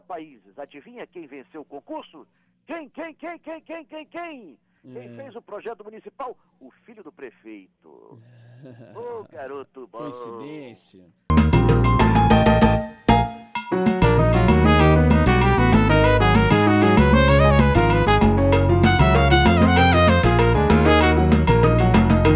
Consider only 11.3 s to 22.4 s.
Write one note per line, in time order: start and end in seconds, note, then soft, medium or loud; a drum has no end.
11.30 11.47 D#2 loud
11.37 cowbell medium
11.37 high conga loud
11.37 low timbale medium
11.37 low agogo medium
11.53 11.96 A#1 medium
11.53 12.27 F3 medium
11.53 12.27 G3 medium
11.53 12.27 C4 medium
11.53 high conga soft
11.53 low conga medium
11.53 low agogo loud
11.69 cowbell loud
11.69 high conga soft
11.69 low conga medium
11.84 12.00 C6 medium
11.84 high conga soft
11.84 low agogo medium
11.99 12.29 A1 loud
11.99 12.15 A5 loud
11.99 cowbell medium
11.99 high conga medium
11.99 low timbale medium
11.99 low agogo loud
12.15 12.30 G#5 loud
12.15 cowbell medium
12.15 high conga medium
12.30 12.42 A1 loud
12.30 12.41 D#5 loud
12.30 12.41 G5 loud
12.30 12.41 A5 medium
12.30 cowbell medium
12.30 high conga loud
12.30 high timbale medium
12.46 12.58 A1 loud
12.46 12.56 D#5 loud
12.46 12.56 G5 loud
12.46 12.56 A5 loud
12.46 cowbell loud
12.46 high conga medium
12.46 high timbale loud
12.61 12.73 A1 loud
12.61 12.72 D#5 medium
12.61 12.72 G5 medium
12.61 12.72 A5 loud
12.61 cowbell loud
12.61 high conga loud
12.61 high timbale loud
13.08 13.20 A#1 loud
13.08 13.19 F5 loud
13.08 13.19 G#5 loud
13.08 13.19 A#5 loud
13.08 cowbell loud
13.08 high conga loud
13.08 high timbale loud
13.55 high conga soft
13.55 low agogo loud
13.71 13.97 F#3 medium
13.71 13.97 F#4 medium
13.71 13.97 F#5 medium
13.71 high conga soft
13.86 high conga loud
13.86 low timbale medium
13.86 low agogo medium
14.02 14.45 A#1 loud
14.02 14.15 A#3 medium
14.02 14.20 D4 medium
14.02 14.15 A#4 medium
14.02 14.15 A#5 medium
14.02 high conga soft
14.02 low conga medium
14.02 low agogo loud
14.18 14.30 D#4 medium
14.18 14.33 D#4 medium
14.18 14.31 D#5 medium
14.18 14.31 D#6 medium
14.18 high conga soft
14.18 low conga medium
14.33 14.59 F#3 medium
14.33 14.52 F4 medium
14.33 14.59 F#4 medium
14.33 14.59 F#5 medium
14.33 high conga soft
14.33 low agogo medium
14.48 15.21 D#2 loud
14.48 14.67 F#4 medium
14.48 high conga medium
14.48 low timbale medium
14.48 low agogo loud
14.64 14.77 D#4 medium
14.64 14.82 G#4 loud
14.64 14.77 D#5 medium
14.64 14.77 D#6 medium
14.64 high conga medium
14.79 14.92 D#3 medium
14.79 14.93 D#4 medium
14.79 14.96 G4 medium
14.79 14.93 D#5 medium
14.79 high conga soft
14.79 low agogo loud
14.95 15.21 B3 medium
14.95 15.13 B3 medium
14.95 15.21 B4 medium
14.95 15.21 B5 medium
14.95 high conga soft
15.10 15.26 D#4 medium
15.10 high conga medium
15.10 low timbale medium
15.10 low agogo medium
15.26 15.55 B1 loud
15.26 15.52 G3 medium
15.26 15.45 F#4 medium
15.26 15.52 G4 medium
15.26 15.52 G5 medium
15.26 high conga soft
15.26 low agogo medium
15.41 15.60 G4 medium
15.41 high conga soft
15.41 low agogo loud
15.57 15.72 A1 medium
15.57 15.83 B3 medium
15.57 15.75 F#4 medium
15.57 15.83 B4 medium
15.57 15.83 B5 medium
15.57 high conga soft
15.72 16.45 G#1 loud
15.72 15.89 A4 medium
15.72 high conga medium
15.72 low timbale medium
15.72 low agogo medium
15.88 16.14 D#3 medium
15.88 16.14 D#4 medium
15.88 16.06 A#4 loud
15.88 16.15 D#5 medium
15.88 high conga soft
16.04 16.19 B4 loud
16.04 high conga soft
16.04 low agogo medium
16.19 16.45 F#3 medium
16.19 16.46 F#4 medium
16.19 16.38 G#4 loud
16.19 16.46 F#5 medium
16.19 high conga soft
16.35 16.51 A#4 medium
16.35 high conga loud
16.35 low timbale medium
16.35 low agogo medium
16.50 16.94 G#2 loud
16.50 16.63 G#3 medium
16.50 16.64 G#4 medium
16.50 16.69 G#4 medium
16.50 16.64 G#5 medium
16.50 high conga soft
16.50 low conga medium
16.50 low agogo loud
16.66 16.79 D#4 medium
16.66 16.84 F#4 medium
16.66 16.79 D#5 medium
16.66 16.79 D#6 medium
16.66 high conga soft
16.82 17.07 F#3 medium
16.82 17.07 F#4 medium
16.82 17.00 G#4 loud
16.82 17.08 F#5 medium
16.82 high conga soft
16.82 low agogo medium
16.97 17.69 C#2 loud
16.97 17.16 B4 medium
16.97 high conga medium
16.97 low timbale medium
16.97 low agogo loud
17.12 17.25 C#4 medium
17.12 17.31 C5 loud
17.12 17.26 C#5 medium
17.12 17.26 C#6 medium
17.12 high conga medium
17.28 17.41 C#3 medium
17.28 17.41 C#4 medium
17.28 17.41 C#5 medium
17.28 low agogo loud
17.40 17.53 D#5 loud
17.40 high conga soft
17.44 17.69 G#3 medium
17.44 17.70 G#4 medium
17.44 17.70 G#5 medium
17.51 17.62 C#5 medium
17.59 17.76 B4 medium
17.59 high conga loud
17.59 low timbale medium
17.59 low agogo medium
17.75 18.04 G#1 loud
17.75 18.00 F3 medium
17.75 18.01 F4 medium
17.75 17.94 A#4 medium
17.75 18.01 F5 medium
17.75 high conga soft
17.75 low agogo medium
17.90 18.07 B4 medium
17.90 high conga soft
17.90 low agogo loud
18.06 18.20 G#1 medium
18.06 18.32 G#3 medium
18.06 18.32 G#4 medium
18.06 18.17 G#4 loud
18.06 18.32 G#5 medium
18.06 high conga soft
18.21 18.94 F#1 loud
18.21 high conga medium
18.21 low timbale medium
18.21 low agogo medium
18.37 18.63 C#3 medium
18.37 18.63 C#4 medium
18.37 18.63 C#5 medium
18.37 high conga soft
18.52 cowbell medium
18.52 high conga soft
18.52 low agogo loud
18.68 18.94 F3 medium
18.68 18.94 F4 medium
18.68 18.94 F5 medium
18.68 high conga soft
18.83 19.02 F#5 loud
18.83 cowbell medium
18.83 high conga loud
18.83 low timbale medium
18.83 low agogo medium
18.99 19.42 C#2 medium
18.99 19.12 F#3 medium
18.99 19.12 F#4 medium
18.99 19.17 E5 medium
18.99 19.13 F#5 medium
18.99 high conga soft
18.99 low conga medium
18.99 low agogo loud
19.14 19.28 C#4 medium
19.14 19.28 C#5 medium
19.14 19.31 F5 medium
19.14 19.28 C#6 medium
19.14 cowbell loud
19.14 high conga soft
19.30 19.56 F3 medium
19.30 19.56 F4 medium
19.30 19.56 F5 medium
19.30 19.48 F#5 loud
19.30 high conga soft
19.30 low agogo medium
19.45 20.18 F2 loud
19.45 19.59 F5 loud
19.45 cowbell medium
19.45 high conga medium
19.45 low timbale medium
19.45 low agogo loud
19.58 19.68 D#5 medium
19.58 high conga loud
19.62 19.74 C4 medium
19.62 19.75 C5 medium
19.62 19.75 C6 medium
19.62 cowbell medium
19.67 19.79 F#5 loud
19.76 19.90 C3 medium
19.76 19.90 C4 medium
19.76 19.90 C5 medium
19.76 19.95 G5 loud
19.76 cowbell loud
19.76 low agogo loud
19.92 20.18 F3 medium
19.92 20.18 F4 medium
19.92 20.11 D#5 loud
19.92 20.18 F5 medium
19.92 cowbell medium
19.92 high conga soft
20.07 20.24 C5 loud
20.07 cowbell medium
20.07 high conga loud
20.07 low timbale medium
20.07 low agogo medium
20.23 20.52 A#1 loud
20.23 20.49 F3 medium
20.23 20.49 F4 medium
20.23 20.41 G#4 loud
20.23 20.49 F5 medium
20.23 cowbell medium
20.23 high conga soft
20.23 low agogo medium
20.39 20.55 A#4 loud
20.39 cowbell loud
20.39 high conga soft
20.39 low agogo loud
20.54 20.69 D2 medium
20.54 20.80 G#3 medium
20.54 20.73 D4 medium
20.54 20.80 G#4 medium
20.54 20.80 G#5 medium
20.54 high conga soft
20.70 21.42 D#2 loud
20.70 20.88 F4 loud
20.70 cowbell medium
20.70 high conga medium
20.70 low timbale medium
20.70 low agogo medium
20.85 21.11 D#3 medium
20.85 21.11 D#4 medium
20.85 21.01 G#4 loud
20.85 21.11 D#5 medium
20.85 cowbell medium
21.01 21.11 F#4 loud
21.01 cowbell loud
21.01 high conga soft
21.01 low agogo loud
21.16 21.42 F#3 medium
21.16 21.42 F#4 medium
21.16 21.42 F#5 medium
21.16 high conga soft
21.32 cowbell medium
21.32 high conga loud
21.32 low timbale medium
21.32 low agogo medium
21.47 21.91 A#1 loud
21.47 21.60 A#3 medium
21.47 21.61 A#4 medium
21.47 21.61 A#5 medium
21.47 high conga soft
21.47 low conga medium
21.47 low agogo loud
21.63 21.76 D#4 medium
21.63 21.76 D#5 medium
21.63 21.76 D#6 medium
21.63 cowbell loud
21.63 high conga soft
21.63 low conga medium
21.78 22.05 F#3 medium
21.78 22.05 F#4 medium
21.78 22.05 F#5 medium
21.78 high conga soft
21.78 low agogo medium
21.94 22.35 F1 loud
21.94 cowbell medium
21.94 high conga medium
21.94 low timbale loud
21.94 low agogo loud
22.10 22.22 D#4 medium
22.10 22.23 D#5 medium
22.10 22.23 D#6 medium
22.10 cowbell medium
22.10 high conga medium
22.25 22.35 D#3 medium
22.25 22.35 D#4 medium
22.25 22.35 D#5 medium
22.25 cowbell loud
22.25 high timbale medium
22.25 low agogo loud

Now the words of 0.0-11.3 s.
países. Adivinha quem venceu o concurso? Quem, quem, quem, quem, quem, quem, quem? Quem é. fez o projeto municipal? O filho do prefeito. Ô, oh, garoto bom. Coincidência.